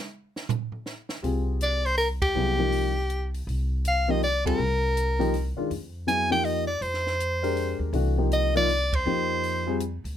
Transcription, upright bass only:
1.23 2.31 C2 medium
2.36 3.43 C2 medium
3.47 4.55 C2 medium
4.59 5.53 C2 medium
5.57 muted upright bass stroke soft
5.70 6.78 F2 medium
6.81 7.76 F2 medium
7.79 7.92 D#2 medium
7.93 9.01 C2 medium
9.06 10.00 F2 medium
10.04 10.16 D2 medium

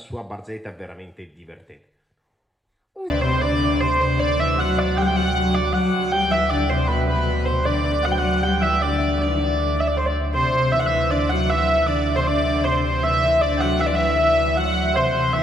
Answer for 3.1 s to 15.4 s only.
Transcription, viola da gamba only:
3.10 3.21 D3 medium
3.23 3.41 C3 medium
3.43 3.83 D3 medium
3.81 3.99 C3 medium
4.00 4.20 C3 medium
4.18 4.37 D3 medium
4.38 4.56 E3 medium
4.57 4.98 F#3 medium
4.97 5.16 G3 medium
5.15 5.34 F#3 medium
5.35 5.70 F#3 medium
5.73 6.13 F#3 medium
6.11 6.32 G3 medium
6.31 6.50 E3 medium
6.51 6.69 D3 medium
6.70 6.88 C3 medium
6.89 7.07 B2 medium
7.10 7.62 B2 medium
7.66 7.83 D3 medium
7.85 7.93 D3 medium
8.05 8.17 F#3 medium
8.18 8.40 F#3 medium
8.43 8.63 G3 medium
8.61 8.80 E3 medium
8.80 9.16 D3 medium
9.19 9.29 D3 medium
9.27 9.37 E3 medium
9.36 9.46 D3 medium
9.44 9.54 E3 medium
9.52 9.79 D3 medium
10.34 10.52 C3 medium
10.53 10.74 C3 medium
10.72 10.86 E3 medium
10.87 11.12 E3 medium
11.11 11.33 D3 medium
11.31 11.51 F#3 medium
11.50 11.89 E3 medium
11.87 12.16 D3 medium
12.16 12.21 C3 medium
12.26 12.44 D3 medium
12.46 12.67 D3 medium
12.65 13.05 C3 medium
13.03 13.22 E3 medium
13.23 13.41 E3 medium
13.42 13.63 D3 medium
13.61 13.82 F#3 medium
13.80 13.93 E3 medium
13.94 14.17 E3 medium
14.18 14.58 E3 medium
14.56 14.85 F#3 medium
14.95 15.13 C3 medium
15.14 15.32 C3 medium
15.34 15.43 E3 medium

